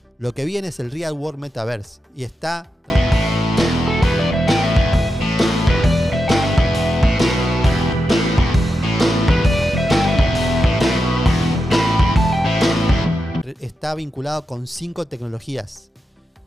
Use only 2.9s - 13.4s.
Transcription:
Already playing: lead electric guitar B4, electric slide guitar E5
2.95 fingered electric bass E1, distorted electric guitar E2, kick
3.12 fingered electric bass A1, distorted electric guitar A2, kick, open hi-hat
3.57 fingered electric bass E1, distorted electric guitar E2, snare, open hi-hat
3.87 lead electric guitar F#4, electric slide guitar A4
4.02 fingered electric bass E1, distorted electric guitar E2, lead electric guitar G4, electric slide guitar B4, kick, open hi-hat
4.19 lead electric guitar B4, electric slide guitar D5
4.31 fingered electric bass E1, distorted electric guitar E2, lead electric guitar C5, electric slide guitar E5
4.47 fingered electric bass A1, distorted electric guitar A2, lead electric guitar E5, electric slide guitar G5, snare, open hi-hat
4.62 lead electric guitar B4, electric slide guitar E5
4.76 fingered electric bass E1, distorted electric guitar E2, kick
4.93 fingered electric bass E1, distorted electric guitar E2, kick, open hi-hat
5.21 fingered electric bass A1, distorted electric guitar A2
5.39 snare, open hi-hat
5.67 fingered electric bass E1, distorted electric guitar E2, lead electric guitar G4, electric slide guitar B4, kick
5.84 fingered electric bass E1, distorted electric guitar E2, lead electric guitar B4, electric slide guitar D5, kick, open hi-hat
6.12 fingered electric bass E1, distorted electric guitar E2, lead electric guitar C5, electric slide guitar E5
6.28 fingered electric bass G1, distorted electric guitar G2, lead electric guitar E5, electric slide guitar G5, snare, open hi-hat
6.43 lead electric guitar B4, electric slide guitar E5
6.57 fingered electric bass E1, distorted electric guitar E2, kick
6.74 open hi-hat
7.03 fingered electric bass A1, distorted electric guitar A2, kick
7.19 fingered electric bass B1, distorted electric guitar B2, snare, open hi-hat
7.64 fingered electric bass E1, distorted electric guitar E2, tonewheel organ E4 G4 B4, kick, open hi-hat
7.92 fingered electric bass E1, distorted electric guitar E2
8.08 fingered electric bass A1, distorted electric guitar A2, snare, open hi-hat
8.38 fingered electric bass E1, distorted electric guitar E2, kick
8.54 fingered electric bass E1, distorted electric guitar E2, kick, open hi-hat
8.83 fingered electric bass A1, distorted electric guitar A2
9.00 snare, open hi-hat
9.28 fingered electric bass E1, distorted electric guitar E2, lead electric guitar G4, electric slide guitar B4, kick
9.44 fingered electric bass E1, distorted electric guitar E2, lead electric guitar B4, electric slide guitar D5, kick, open hi-hat
9.73 fingered electric bass E1, distorted electric guitar E2, lead electric guitar C5
9.78 electric slide guitar E5
9.88 fingered electric bass G1, distorted electric guitar G2, lead electric guitar E5, electric slide guitar G5, snare, open hi-hat
10.04 lead electric guitar B4, electric slide guitar E5
10.19 fingered electric bass E1, distorted electric guitar E2, kick
10.35 open hi-hat
10.64 fingered electric bass A1, distorted electric guitar A2, kick
10.80 fingered electric bass B1, distorted electric guitar B2, snare, open hi-hat
11.26 fingered electric bass E1, distorted electric guitar E2, tonewheel organ B3 E4 G4, kick, open hi-hat
11.54 fingered electric bass E1, distorted electric guitar E2
11.71 fingered electric bass A1, distorted electric guitar A2, lead electric guitar G5, electric slide guitar B5, snare, open hi-hat
11.99 fingered electric bass E1, distorted electric guitar E2, kick
12.16 fingered electric bass E1, distorted electric guitar E2, lead electric guitar E5, electric slide guitar A5, kick, open hi-hat
12.29 lead electric guitar E5, electric slide guitar G5
12.44 fingered electric bass A1, distorted electric guitar A2, lead electric guitar C5, electric slide guitar E5
12.61 snare, open hi-hat
12.89 fingered electric bass E1, distorted electric guitar E2, kick
13.06 distorted electric guitar E2
13.35 distorted electric guitar E2

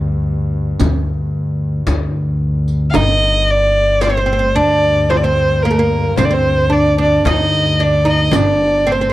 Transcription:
Already playing: upright bass D2, double bass G2
0.80 upright bass D2, riq, frame drum
1.87 upright bass D2, riq, frame drum
2.68 riq
2.90 violin F5, riq, frame drum
2.95 upright bass G1, double bass G2, oud D#4, violin D#5
3.48 violin D5, riq
4.01 oud C4, violin C5, riq, frame drum
4.10 oud C4
4.17 oud C4
4.26 oud C4
4.33 oud C4
4.39 oud C4
4.56 upright bass D2, oud D4, violin D5
5.10 oud C4, violin C5, frame drum
5.17 violin D5
5.23 oud C4, violin C5
5.62 oud A#3, violin A#4
5.71 oud A3
5.79 oud A#3
6.17 upright bass D2, oud C4, violin C5, riq, frame drum
6.25 violin D5
6.31 oud C4, violin C5
6.70 oud D4, violin D5
6.98 oud D4, violin D5
7.25 upright bass D2, oud D#4, violin D#5, riq, frame drum
7.80 oud D4, violin D5
8.05 oud D#4, riq
8.10 violin D#5
8.31 upright bass G1, oud D4, violin D5, riq, frame drum
8.86 oud C4, riq
8.91 oud C4, violin C5
9.01 oud C4

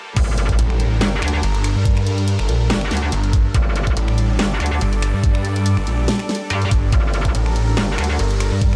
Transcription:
Already playing: supersaw synth G2 G3 A#3 A4, swell
0.16 wobble bass G1, supersaw synth G3 D4 A4 A#4, kick, closed hi-hat, crash, impact
0.38 closed hi-hat
0.49 kick, closed hi-hat
0.59 detuned saw bass A1, closed hi-hat
0.70 finger snap
0.80 closed hi-hat
1.01 wobble bass G1, snare, closed hi-hat
1.22 wobble bass D2, finger snap, closed hi-hat
1.28 closed hi-hat
1.43 detuned saw bass G1, closed hi-hat
1.55 closed hi-hat
1.64 finger snap, open hi-hat
1.76 detuned saw bass G2
1.85 kick, closed hi-hat
1.97 finger snap
2.07 closed hi-hat
2.18 closed hi-hat
2.28 closed hi-hat
2.39 detuned saw bass G1, finger snap
2.49 detuned saw bass A#1, closed hi-hat
2.70 wobble bass G1, snare, closed hi-hat
2.81 finger snap
2.91 wobble bass D2, snare, closed hi-hat
2.97 closed hi-hat
3.12 detuned saw bass G1, closed hi-hat
3.24 closed hi-hat
3.33 kick, open hi-hat
3.54 wobble bass G1, supersaw synth D5, kick, closed hi-hat
3.76 closed hi-hat
3.87 kick, closed hi-hat
3.97 detuned saw bass A1, closed hi-hat
4.08 finger snap
4.18 closed hi-hat
4.39 wobble bass G1, snare, closed hi-hat
4.60 wobble bass D2, finger snap, closed hi-hat
4.66 closed hi-hat
4.81 detuned saw bass G1, closed hi-hat
4.93 closed hi-hat
5.02 finger snap, open hi-hat
5.14 detuned saw bass G2
5.24 kick, closed hi-hat
5.35 finger snap
5.45 closed hi-hat
5.56 closed hi-hat
5.66 closed hi-hat
5.77 detuned saw bass G1, finger snap
5.87 detuned saw bass A#1, open hi-hat
6.08 snare, closed hi-hat
6.19 finger snap
6.29 snare, closed hi-hat
6.35 closed hi-hat
6.50 wobble bass G2, closed hi-hat
6.62 closed hi-hat
6.71 detuned saw bass G1, kick, open hi-hat
6.92 wobble bass G1, supersaw synth A#4, kick, closed hi-hat
7.14 closed hi-hat
7.25 kick, closed hi-hat
7.35 detuned saw bass A1, closed hi-hat
7.46 finger snap
7.56 closed hi-hat
7.77 wobble bass G1, snare, closed hi-hat
7.98 wobble bass D2, finger snap, closed hi-hat
8.04 closed hi-hat
8.19 detuned saw bass G1, closed hi-hat
8.31 closed hi-hat
8.40 finger snap, open hi-hat
8.52 detuned saw bass G2
8.62 kick, closed hi-hat

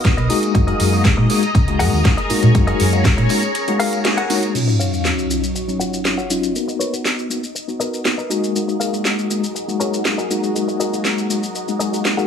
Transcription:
Already playing: string machine D#5
0.04 tine electric piano A#3 B3 D#4 F#4, kick, snare, closed hi-hat, tambourine
0.17 fingered electric bass B1, clean electric guitar A#4 B4 D#5, closed hi-hat
0.29 tine electric piano G#3 A#3 D#4 F#4, string machine G#4 A#5, clean electric guitar G#4 A#4 D#5, open hi-hat, tambourine
0.43 closed hi-hat, tambourine
0.54 fingered electric bass F#2, tine electric piano G#3 A#3 D#4 F#4, kick, closed hi-hat, tambourine
0.67 clean electric guitar G#4 A#4 D#5, closed hi-hat
0.80 fingered electric bass F#2, open hi-hat, tambourine
0.92 tine electric piano G#3 A#3 D#4 F#4, tambourine
1.05 kick, snare, closed hi-hat
1.17 fingered electric bass A#2, muted clean electric guitar stroke
1.29 tine electric piano G#3 A#3 D#4 F#4, muted clean electric guitar stroke, open hi-hat, tambourine
1.43 closed hi-hat, tambourine
1.55 fingered electric bass C#2, kick, closed hi-hat, tambourine
1.67 tine electric piano G#3 A#3 D#4 F#4, closed hi-hat
1.79 fingered electric bass F#2, clean electric guitar G#4 A#4 F#5, open hi-hat, tambourine
1.93 fingered electric bass D#2, tambourine
2.04 tine electric piano G#3 A#3 D#4 F#4, kick, snare, closed hi-hat
2.17 clean electric guitar G#4 A#4 D#5, closed hi-hat
2.29 tine electric piano G#3 A#3 D#4 F#4, string machine C#5, muted fingered electric bass stroke, open hi-hat, tambourine
2.43 fingered electric bass A#2, closed hi-hat, tambourine
2.54 tine electric piano G#3 A#3 D#4 F#4, kick, closed hi-hat, tambourine
2.67 clean electric guitar G#4 A#4 D#5, closed hi-hat
2.80 fingered electric bass F#2, open hi-hat, tambourine
2.92 tine electric piano G#3 A#3 D#4 F#4, closed hi-hat, tambourine
3.05 kick, snare, closed hi-hat, tambourine
3.17 fingered electric bass A#2, muted clean electric guitar stroke, closed hi-hat
3.29 tine electric piano G#3 A#3 D#4 F#4, muted clean electric guitar stroke, open hi-hat, tambourine
3.43 closed hi-hat, tambourine
3.55 closed hi-hat, tambourine
3.67 tine electric piano G#3 A#3 D#4 F#4, closed hi-hat
3.79 clean electric guitar G#4 A#4 F5, open hi-hat, tambourine
3.93 closed hi-hat, tambourine
4.04 tine electric piano G#3 A#3 D#4 F#4, snare, closed hi-hat, tambourine
4.17 clean electric guitar G#4 A#4 F#5, closed hi-hat
4.29 tine electric piano G#3 A#3 D#4 F#4, open hi-hat, tambourine
4.43 closed hi-hat, tambourine
4.54 tine electric piano F#3 C#4 D#4 F4, string machine F#3 D#5 C#6, crash, sub drop, shaker
4.67 muted clean electric guitar stroke, shaker
4.79 clean electric guitar F4 F#4 C#5 F5, shaker
4.92 tine electric piano F#3 C#4 D#4 F5, shaker
5.05 muted clean electric guitar stroke, snare, shaker
5.19 shaker
5.30 tine electric piano F#3 C#4 D#4 F4, shaker
5.44 shaker
5.55 muted clean electric guitar stroke, shaker
5.67 tine electric piano F#3 C#4 D#4, shaker
5.79 clean electric guitar F4 F#4 C#5 F#5, shaker
5.93 shaker
6.05 tine electric piano F#3 C#4 D#4 F4, snare, shaker
6.17 clean electric guitar F4 F#4 C#5 F#5, shaker
6.30 tine electric piano F#3 C#4 D#4 F4, shaker
6.42 muted clean electric guitar stroke, shaker
6.55 tine electric piano A#3 B3 D#4 F#4, shaker
6.68 muted clean electric guitar stroke, shaker
6.79 clean electric guitar A#4 B4 C#5, shaker
6.93 tine electric piano B3 D#4 F#4, shaker
7.04 muted clean electric guitar stroke, snare, shaker
7.19 shaker
7.29 tine electric piano A#3 B3 D#4 F#4, shaker
7.44 shaker
7.55 muted clean electric guitar stroke, shaker
7.68 tine electric piano B3 D#4 F#4, shaker
7.80 clean electric guitar A#4 B4 D#5, shaker
7.94 shaker
8.04 tine electric piano A#3 B3 D#4 F#4, snare, shaker
8.18 clean electric guitar A#4 B4 D#5, shaker
8.30 tine electric piano G#3 A#3 D#4 F#4, string machine F#4 G#4 A#5, clean electric guitar F#4 G#4 A#4 D#5, shaker
8.44 shaker
8.55 tine electric piano G#3 A#3 D#4 F#4, shaker
8.68 muted clean electric guitar stroke, shaker
8.80 clean electric guitar F#4 G#4 A#4 F5, shaker
8.92 tine electric piano G#3 A#3 D#4 F#4, shaker
9.05 muted clean electric guitar stroke, snare, shaker
9.19 shaker
9.30 tine electric piano G#3 A#3 D#4 F#4, shaker
9.44 shaker
9.55 muted clean electric guitar stroke, shaker
9.67 tine electric piano G#3 A#3 D#4 F#4, shaker
9.80 clean electric guitar F#4 G#4 A#4 C#5, shaker
9.94 shaker
10.05 tine electric piano G#3 A#3 D#4 F#4, snare, shaker
10.18 clean electric guitar F#4 G#4 A#4 D#5, shaker
10.30 tine electric piano G#3 A#3 D#4 F#4, shaker
10.43 muted clean electric guitar stroke, shaker
10.55 tine electric piano G#3 A#3 D#4 F#4, shaker
10.68 muted clean electric guitar stroke, shaker
10.80 clean electric guitar F#4 G#4 A#4 D#5, shaker
10.92 tine electric piano G#3 A#3 D#4 F#4, shaker
11.05 muted clean electric guitar stroke, snare, shaker
11.18 shaker
11.30 tine electric piano G#3 A#3 D#4 F#4, shaker
11.43 shaker
11.55 muted clean electric guitar stroke, shaker
11.67 tine electric piano G#3 A#3 D#4 F#4, shaker
11.79 clean electric guitar F#4 G#4 A#4 D#5, shaker
11.92 tine electric piano G#3 A#3 D#4 F#4, shaker
12.05 snare, shaker
12.17 tine electric piano G#3 A#3 D#4 F#4, clean electric guitar F#4 G#4 A#4 F#5, shaker

